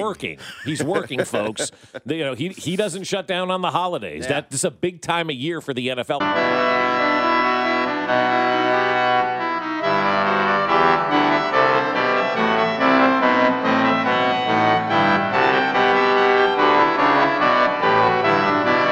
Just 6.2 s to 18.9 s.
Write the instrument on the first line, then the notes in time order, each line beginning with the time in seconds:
pipe organ
Already playing: D4
6.34 B1 B2 E4 E5
6.56 F#4
6.78 E4
6.99 D4
7.21 E4
7.43 F#4
7.64 E4
7.86 D4
8.07 B1 B2 D#4 F#5
8.28 E4
8.50 D#4
8.72 G4
8.94 F#4
9.38 E4
9.60 D#4
9.82 G1 G2 E4 E5
10.04 D5
10.25 F#4 C5
10.46 D5
10.68 E2 E3 G4 E5
11.10 D2 D3 E4 F#5
11.31 E5
11.52 C2 C3 A4 D5
11.73 C5
11.94 B1 B2 G4 D5
12.15 E5
12.36 A1 A2 F#4 F#5
12.57 E5
12.79 C2 C3 E4 D5
13.00 C5
13.21 B1 B2 D#4 B4
13.63 A1 A2 C4 D#5
13.84 E5
14.05 B1 B2 B3 F#5
14.47 A1 A2 D#4
14.89 G1 G2 E4 G5
15.32 C2 C3 F#4 A5
15.53 G5
15.73 B1 B2 G4 F#5
15.94 E5
16.16 F#5
16.36 G5
16.57 D2 D3 F#4 B4
16.77 E4
16.98 C#2 C#3 D4 C#5
17.18 E4
17.40 B1 B2 F#4 D5
17.81 A1 A2 G4 B4
18.02 F#4
18.23 G1 G2 E4 E5
18.44 D4
18.65 B1 B2 E4 D5
18.85 F#4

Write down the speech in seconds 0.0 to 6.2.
working. He's working, folks. The- you know, he he doesn't shut down on the holidays. Yeah. That this is a big time of year for the NFL.